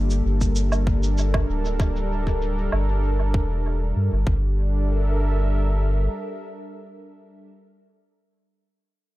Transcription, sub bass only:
0.00 0.22 G1 loud
0.25 1.46 G1 medium
1.49 2.69 D1 medium
2.72 3.36 G1 medium
3.34 3.93 E1 medium
3.96 4.10 G2 medium
4.12 4.25 G1 medium
4.27 6.08 G1 medium

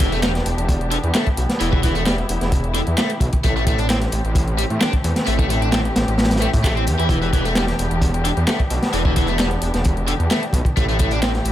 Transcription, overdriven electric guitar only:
0.01 0.12 E3 medium
0.12 0.20 A3 medium
0.23 0.31 G3 medium
0.92 0.97 D3 loud
1.15 1.26 A3 medium
1.61 1.69 E3 loud
1.72 1.80 E3 medium
1.84 1.95 E3 medium
1.95 2.03 A3 medium
2.07 2.14 G3 medium
2.75 2.80 D3 loud
2.98 3.09 A3 loud
3.45 3.52 A3 loud
3.56 3.63 A3 medium
3.67 3.78 A3 medium
3.79 3.86 D4 loud
3.90 3.97 C4 medium
4.58 4.63 G3 loud
4.81 4.93 D4 loud
5.27 5.35 A3 loud
5.39 5.46 A3 medium
5.50 5.61 A3 medium
5.62 5.69 D4 loud
5.73 5.81 C4 medium
6.42 6.50 A3 medium
6.64 6.72 A3 medium
6.76 6.84 C4 medium
6.99 7.07 E4 loud
7.10 7.18 E3 loud
7.22 7.29 E3 medium
7.33 7.45 E3 medium
7.45 7.52 A3 loud
7.56 7.64 G3 medium
8.25 8.30 D3 loud
8.48 8.59 A3 loud
8.94 9.01 E3 loud
9.06 9.13 E3 medium
9.16 9.28 E3 medium
9.29 9.36 A3 loud
9.40 9.47 G3 medium
10.08 10.13 D3 loud
10.31 10.42 A3 loud
10.77 10.85 A3 loud
10.89 10.96 A3 medium
11.00 11.11 A3 medium
11.12 11.19 D4 loud
11.22 11.30 C4 medium

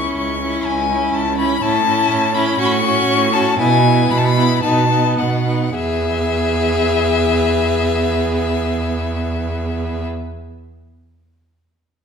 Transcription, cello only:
0.00 0.12 C#2 medium
0.18 0.60 C#2 medium
0.66 1.08 C#2 medium
1.14 1.57 C#2 medium
1.62 2.05 A2 medium
2.11 2.54 A2 medium
2.60 3.03 A2 medium
3.09 3.53 A2 medium
3.59 4.04 B2 loud
4.10 4.57 B2 medium
4.63 5.12 B2 medium
5.18 5.69 B2 medium
5.76 10.07 E2 medium

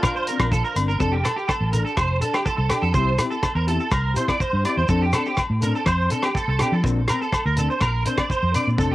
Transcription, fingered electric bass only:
0.40 0.61 A#1 medium
0.76 0.98 G1 medium
1.00 1.22 F1 medium
1.61 1.83 A1 medium
1.97 2.19 F1 medium
2.58 2.69 C2 medium
2.82 2.93 F2 medium
2.94 3.16 C2 medium
3.55 3.77 E2 medium
3.92 4.14 C2 medium
4.53 4.64 G2 medium
4.77 4.88 E2 medium
4.89 5.11 F2 medium
5.50 5.72 A2 medium
5.86 6.08 F2 medium
6.48 6.59 C2 medium
6.72 6.83 F3 medium
6.84 7.06 A#1 medium
7.46 7.67 D2 medium
7.81 8.03 A#1 medium
8.43 8.53 F2 medium
8.67 8.77 A#2 medium
8.78 8.95 F1 medium

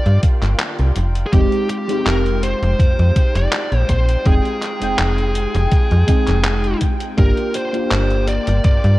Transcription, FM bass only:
0.06 0.19 G2 medium
0.43 0.55 G1 medium
0.80 0.92 C2 medium
0.97 1.24 F1 medium
1.33 1.47 F1 loud
2.06 2.54 F1 medium
2.63 2.75 F1 loud
2.79 2.95 F2 soft
2.99 3.12 F2 medium
3.35 3.48 F1 medium
3.72 3.85 A#1 medium
3.89 4.17 A#1 medium
4.26 4.40 F1 loud
4.82 4.95 F1 soft
4.99 5.47 F1 medium
5.55 5.68 F1 loud
5.92 6.04 F2 medium
6.28 6.75 F1 loud
7.18 7.33 G1 loud
7.91 8.39 G1 medium
8.48 8.60 G1 loud
8.65 8.80 G2 soft
8.84 8.97 G2 medium

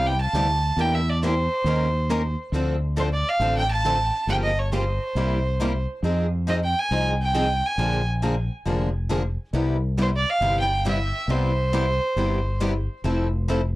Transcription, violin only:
0.06 0.20 G5 medium
0.21 0.82 A5 medium
0.80 0.96 G5 medium
0.94 1.11 E5 medium
1.09 1.23 D5 medium
1.24 2.35 C5 medium
2.99 3.05 C5 medium
3.13 3.30 D5 medium
3.28 3.56 F5 medium
3.57 3.70 G5 medium
3.71 4.25 A5 medium
4.29 4.36 G5 medium
4.43 4.61 D#5 medium
4.59 4.73 C#5 medium
4.73 5.85 C5 medium
6.49 6.55 D#5 medium
6.64 6.80 G5 medium
6.79 7.07 G#5 medium
7.22 7.67 G5 medium
7.66 8.08 G#5 medium
10.02 10.07 C5 medium
10.16 10.31 D5 medium
10.29 10.57 F5 medium
10.60 10.85 G5 medium
10.88 11.32 E5 medium
11.31 12.62 C5 medium

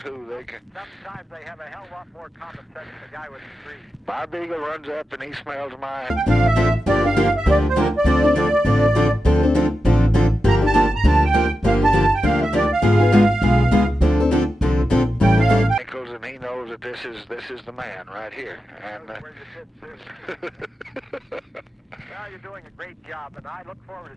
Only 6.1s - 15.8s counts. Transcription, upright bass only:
6.27 6.74 A1 medium
6.86 7.34 G1 medium
7.46 7.94 D2 medium
8.04 8.53 D2 medium
8.65 9.13 A1 medium
9.25 9.73 D2 medium
9.85 10.33 A1 medium
10.44 10.92 G1 medium
11.04 11.52 D2 medium
11.63 12.11 G1 medium
12.23 12.71 D2 medium
12.83 13.30 G#1 medium
13.42 13.67 B1 medium
13.72 13.97 C#2 medium
14.01 14.49 D2 medium
14.61 14.86 C2 medium
14.91 15.16 A#1 medium
15.21 15.69 A1 medium

